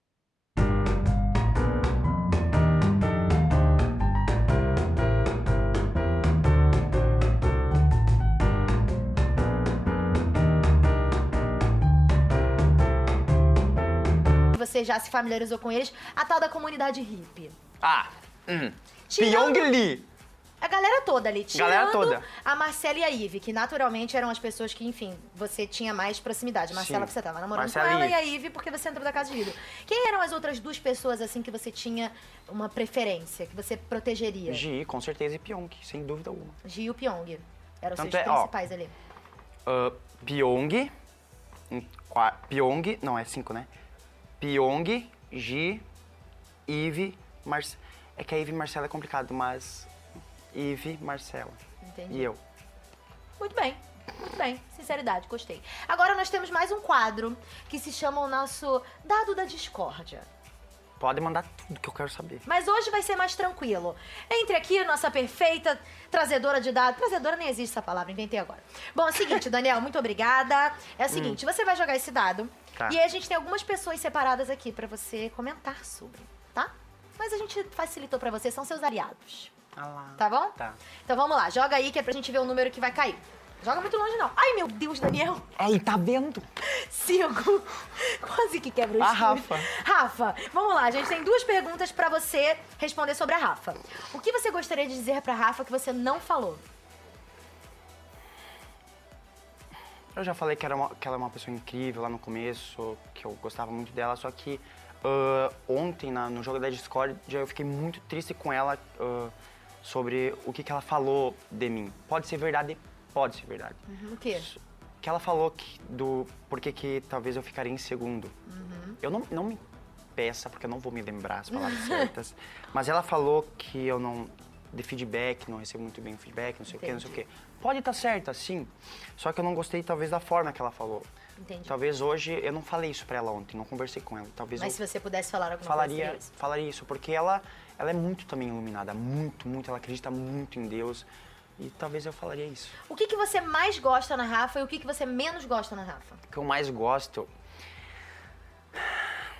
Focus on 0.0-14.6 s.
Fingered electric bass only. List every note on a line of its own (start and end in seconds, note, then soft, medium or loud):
0.57 0.86 G1 medium
0.86 1.03 F1 medium
1.06 1.30 G1 medium
1.35 1.52 A1 medium
1.55 1.79 A#1 medium
1.83 2.05 B1 medium
2.04 2.28 F2 medium
2.32 2.49 E2 medium
2.53 2.77 D#2 loud
2.81 2.99 G2 medium
3.01 3.26 F2 medium
3.30 3.47 D#2 medium
3.51 3.75 D2 medium
3.79 3.96 A#1 loud
3.99 4.24 G1 loud
4.28 4.45 A1 medium
4.48 4.73 C2 loud
4.76 4.94 E2 medium
4.97 5.21 A1 medium
5.25 5.43 A#1 medium
5.46 5.88 G1 medium
5.95 6.19 E2 medium
6.24 6.41 D#2 medium
6.44 6.68 D2 medium
6.73 6.90 A#1 medium
6.92 7.34 A1 medium
7.42 7.66 C2 medium
7.71 7.88 D2 medium
7.92 8.15 A1 medium
8.20 8.37 G#1 medium
8.40 8.64 G1 loud
8.69 8.86 A1 medium
8.88 9.13 A#1 medium
9.17 9.35 C2 medium
9.38 9.79 A#1 medium
9.87 10.11 F2 medium
10.15 10.32 E2 medium
10.35 10.59 D#2 loud
10.63 10.81 D2 medium
10.83 11.25 C2 medium
11.33 11.57 A#1 medium
11.61 11.79 A1 medium
11.82 12.06 D2 medium
12.10 12.28 C#2 medium
12.30 12.54 C2 medium
12.58 12.76 D2 medium
12.78 13.20 C2 medium
13.28 13.52 D2 medium
13.56 13.74 C2 medium
13.77 14.01 E2 loud
14.05 14.22 D#2 medium
14.26 14.50 D2 loud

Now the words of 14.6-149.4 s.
você já se familiarizou com eles, a tal da comunidade hippie. Ah, hum. Tirando- Pyong Lee. A galera toda ali, tirando Galera toda. a Marcela e a Ivy, que naturalmente eram as pessoas que, enfim, você tinha mais proximidade. Marcela, Sim. você tava namorando Marcela com ela, e e a Ivy, porque você entrou da casa de vidro. Quem eram as outras duas pessoas, assim, que você tinha uma preferência, que você protegeria? Gi, com certeza, e Pyong, sem dúvida alguma. Gi e o Pyong. Eram os seus é, ó, principais ali. Uh, Pyong, Pyong, não, é cinco, né? Pyong, Gi, Eve, Marcela. É que a Eve e Marcela é complicado, mas Eve, Marcela. Entendi. E eu. Muito bem, muito bem. Sinceridade, gostei. Agora nós temos mais um quadro que se chama o nosso Dado da Discórdia. Pode mandar tudo que eu quero saber. Mas hoje vai ser mais tranquilo. Entre aqui, nossa perfeita trazedora de dados. Trazedora nem existe essa palavra, inventei agora. Bom, é o seguinte, Daniel, muito obrigada. É o seguinte, você vai jogar esse dado. Hum. Tá. E aí a gente tem algumas pessoas separadas aqui pra você comentar sobre, tá? Mas a gente facilitou pra você, são seus aliados. Ah lá. Tá bom? Tá. Então vamos lá, joga aí que é pra gente ver o número que vai cair. Joga muito longe, não. Ai, meu Deus, Daniel. Aí, tá vendo? Cinco. Quase que quebra o A. Rafa. Rafa, vamos lá. A gente tem duas perguntas pra você responder sobre a Rafa. O que você gostaria de dizer pra Rafa que você não falou? Eu já falei que, era uma- que ela é uma pessoa incrível lá no começo, que eu gostava muito dela, só que ah, ontem na- no jogo da Discord eu fiquei muito triste com ela ah, sobre o que, que ela falou de mim. Pode ser verdade? Pode ser verdade. O quê? Que ela falou que do porquê que talvez eu ficaria em segundo. Eu não, não me peça, porque eu não vou me lembrar as palavras certas, mas ela falou que eu não. de feedback, não recebo muito bem feedback, não sei o quê, não sei o quê. Pode estar certa, sim. Só que eu não gostei, talvez, da forma que ela falou. Entendi. Talvez hoje eu não falei isso pra ela ontem, não conversei com ela. Talvez Mas se você pudesse falar alguma falaria, coisa falaria isso, porque ela, ela é muito também iluminada, muito, muito, ela acredita muito em Deus. E talvez eu falaria isso. O que, que você mais gosta na Rafa e o que, que você menos gosta na Rafa? O que eu mais gosto